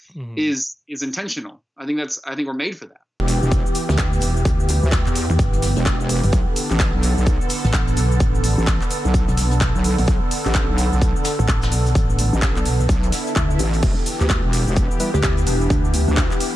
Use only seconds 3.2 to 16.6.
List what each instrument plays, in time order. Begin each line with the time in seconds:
Already playing: analog synth pad E3 B3 G4
3.20 wobble bass E1
3.28 open hi-hat, cabasa, shaker
3.42 wobble bass E1, cabasa
3.52 kick, cabasa, shaker
3.66 cabasa
3.75 open hi-hat, cabasa, shaker
3.89 wobble bass D2, snare, cabasa
3.98 wobble bass D2, kick, snare, clap, cabasa, shaker
4.13 closed hi-hat, cabasa
4.21 wobble bass E1, open hi-hat, cabasa, shaker
4.36 cabasa
4.45 wobble bass D2, kick, cabasa, shaker
4.60 cabasa
4.69 open hi-hat, cabasa, shaker
4.83 wobble bass D2, cabasa
4.92 kick, snare, clap, cabasa, shaker
5.06 wobble bass E2, clap, cabasa
5.15 open hi-hat, cabasa, shaker
5.30 wobble bass E2, cabasa
5.39 wobble bass G1, kick, cabasa, shaker
5.53 closed hi-hat, cabasa
5.62 snare, open hi-hat, cabasa, shaker
5.76 wobble bass E1, closed hi-hat, cabasa
5.86 kick, snare, clap, cabasa, shaker
6.01 cabasa
6.09 open hi-hat, cabasa, shaker
6.23 wobble bass G1, open hi-hat, cabasa
6.32 wobble bass B1, analog synth pad D3 A4, kick, cabasa, shaker
6.56 open hi-hat, cabasa, shaker
6.70 wobble bass A1, clap, cabasa
6.79 kick, snare, clap, cabasa, shaker
6.94 wobble bass B1
7.03 open hi-hat, cabasa, shaker
7.17 wobble bass B1, cabasa
7.26 kick, cabasa, shaker
7.41 cabasa
7.49 open hi-hat, cabasa, shaker
7.64 wobble bass A1, snare, cabasa
7.73 wobble bass A1, kick, snare, clap, cabasa, shaker
7.87 closed hi-hat, cabasa
7.97 wobble bass B1, open hi-hat, cabasa, shaker
8.12 cabasa
8.20 wobble bass A1, kick, cabasa, shaker
8.35 cabasa
8.44 open hi-hat, cabasa, shaker
8.58 wobble bass A1, cabasa
8.66 kick, snare, clap, cabasa, shaker
8.81 clap, cabasa
8.90 open hi-hat, cabasa, shaker
9.05 wobble bass B1, cabasa
9.14 kick, cabasa, shaker
9.28 wobble bass B1, closed hi-hat, cabasa
9.37 snare, open hi-hat, cabasa, shaker
9.51 closed hi-hat, cabasa
9.61 kick, snare, clap, cabasa, shaker
9.75 wobble bass B1, cabasa
9.84 open hi-hat, cabasa, shaker
9.98 wobble bass B1, open hi-hat, cabasa
10.07 wobble bass B1, kick, cabasa, shaker
10.31 open hi-hat, cabasa, shaker
10.45 wobble bass A1, clap, cabasa
10.54 kick, snare, clap, cabasa, shaker
10.69 wobble bass B1
10.78 open hi-hat, cabasa, shaker
10.92 wobble bass B1, cabasa
11.02 kick, cabasa, shaker
11.16 cabasa
11.25 snare, open hi-hat, cabasa, shaker
11.39 wobble bass A1, cabasa
11.48 wobble bass A1, kick, clap, cabasa, shaker
11.62 snare, cabasa, shaker
11.72 wobble bass B1, open hi-hat, cabasa
11.86 cabasa, shaker
11.95 wobble bass A1, kick, cabasa, shaker
12.10 cabasa
12.19 open hi-hat, cabasa, shaker
12.33 wobble bass A1, cabasa
12.42 kick, snare, clap, cabasa, shaker
12.56 wobble bass B1, clap, cabasa
12.65 open hi-hat, cabasa, shaker
12.80 cabasa
12.89 wobble bass B1, kick, swell, cabasa, shaker
13.03 closed hi-hat, cabasa
13.12 snare, open hi-hat, cabasa, shaker
13.27 closed hi-hat, cabasa
13.36 wobble bass D2, kick, clap, cabasa
13.50 cabasa
13.59 wobble bass A1, open hi-hat, cabasa, shaker
13.73 open hi-hat, cabasa
13.83 wobble bass E1, analog synth pad E3 B3 G4, kick, crash, cabasa, shaker
14.06 open hi-hat, cabasa, shaker
14.20 wobble bass D2, digital synth lead G4, clap, cabasa
14.30 kick, snare, clap, cabasa, shaker
14.44 wobble bass E1
14.53 open hi-hat, cabasa, shaker
14.67 wobble bass E1, cabasa
14.76 kick, cabasa, shaker
14.91 cabasa
15.00 synth stab G3 B3 E4 B4, open hi-hat, cabasa, shaker
15.14 wobble bass D2, digital synth lead G4, snare, cabasa
15.23 wobble bass D2, digital synth lead G4, kick, snare, clap, cabasa, shaker
15.37 closed hi-hat, cabasa
15.47 wobble bass E1, digital synth lead D4, open hi-hat, cabasa, shaker
15.61 cabasa
15.70 wobble bass D2, kick, cabasa, shaker
15.85 cabasa
15.94 open hi-hat, cabasa, shaker
16.08 wobble bass D2, digital synth lead D4, cabasa
16.17 kick, snare, clap, cabasa, shaker
16.31 clap, cabasa
16.40 open hi-hat, cabasa, shaker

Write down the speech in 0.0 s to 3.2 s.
mm. is is intentional i think that's i think we're made for that